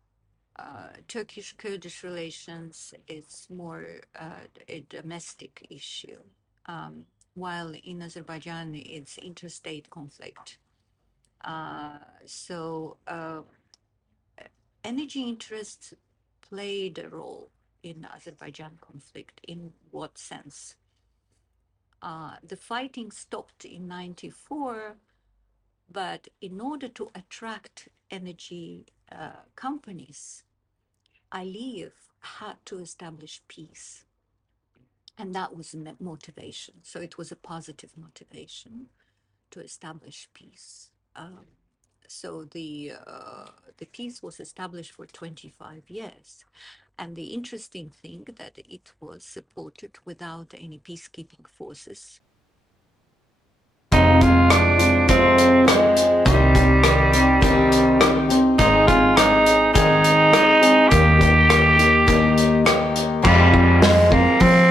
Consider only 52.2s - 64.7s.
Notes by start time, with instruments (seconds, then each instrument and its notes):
53.92 picked electric bass F1, steel-string acoustic guitar F2 C3 F3 G#3 C4 F4, tenor saxophone D#4, kick, closed hi-hat
54.21 steel-string acoustic guitar F3 G#3 C4 F4, tenor saxophone F4, kick, closed hi-hat
54.49 steel-string acoustic guitar F3 G#3 C4 F4, tenor saxophone D4, cross-stick, closed hi-hat
54.78 steel-string acoustic guitar F3 G#3 C4 F4, closed hi-hat
55.07 steel-string acoustic guitar F2 C3 F3 G#3 C4 F4, tenor saxophone C4, kick, closed hi-hat
55.38 closed hi-hat
55.65 steel-string acoustic guitar F3 G#3 C4 F4, tenor saxophone G#3, cross-stick, closed hi-hat
55.97 closed hi-hat
56.25 picked electric bass C2, steel-string acoustic guitar C3 D#3 C4 D#4 G4, tenor saxophone G3, kick, closed hi-hat
56.55 steel-string acoustic guitar C4 D#4 G4, kick, closed hi-hat
56.83 steel-string acoustic guitar D#3 C4 D#4 G4, cross-stick, closed hi-hat
57.11 steel-string acoustic guitar C4 D#4 G4, closed hi-hat
57.41 steel-string acoustic guitar C3 D#3 C4 D#4 G4, kick, closed hi-hat
57.72 closed hi-hat
57.99 steel-string acoustic guitar D#3 C4 D#4 G4, cross-stick, closed hi-hat
58.29 steel-string acoustic guitar C4 D#4 G4, closed hi-hat
58.58 picked electric bass G#1, steel-string acoustic guitar G#2 D#3 G#3 C4 D#4 G#4, tenor saxophone D#4, kick, closed hi-hat
58.87 steel-string acoustic guitar G#3 C4 D#4 G#4, tenor saxophone F4, kick, closed hi-hat
59.15 steel-string acoustic guitar G#3 C4 D#4 G#4, tenor saxophone D#4, cross-stick, closed hi-hat
59.46 closed hi-hat
59.73 steel-string acoustic guitar G#2 D#3 G#3 C4 D#4 G#4, tenor saxophone D#4, kick, closed hi-hat
60.04 closed hi-hat
60.31 steel-string acoustic guitar G#3 C4 D#4 G#4, cross-stick, closed hi-hat
60.61 steel-string acoustic guitar G#3 C4 D#4 G#4, closed hi-hat
60.88 picked electric bass D#2, steel-string acoustic guitar D#3 A#3 D#4 G4, tenor saxophone G4, kick, closed hi-hat
61.19 steel-string acoustic guitar A#3 D#4 G4, kick, closed hi-hat
61.49 steel-string acoustic guitar D#3 A#3 D#4 G4, cross-stick, closed hi-hat
61.76 steel-string acoustic guitar A#3 D#4 G4, closed hi-hat
62.06 steel-string acoustic guitar D#3 A#3 D#4 G4, kick, closed hi-hat
62.38 closed hi-hat
62.65 steel-string acoustic guitar D#3 A#3 D#4 G4, cross-stick, closed hi-hat
62.96 closed hi-hat
63.22 steel-string acoustic guitar F2 C3 F3 G#3 C4 F4, picked electric bass F2, tenor saxophone G3, kick, crash
63.52 steel-string acoustic guitar F3 G#3 C4 F4, kick
63.81 steel-string acoustic guitar F3 G#3 C4 F4, tenor saxophone G#3, snare, open hi-hat
64.10 steel-string acoustic guitar F3 G#3 C4 F4, tenor saxophone A#3, kick
64.40 picked electric bass F3, tenor saxophone C4, kick, open hi-hat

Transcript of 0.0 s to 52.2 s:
uh, Turkish Kurdish relations is more a domestic issue, um, while in Azerbaijan it's interstate conflict. Uh, so uh, energy interests played a role in Azerbaijan conflict. In what sense? Uh, the fighting stopped in 94, but in order to attract energy uh, companies, Aliyev had to establish peace. And that was motivation. So it was a positive motivation to establish peace. Um, so the uh, the peace was established for 25 years, and the interesting thing that it was supported without any peacekeeping forces,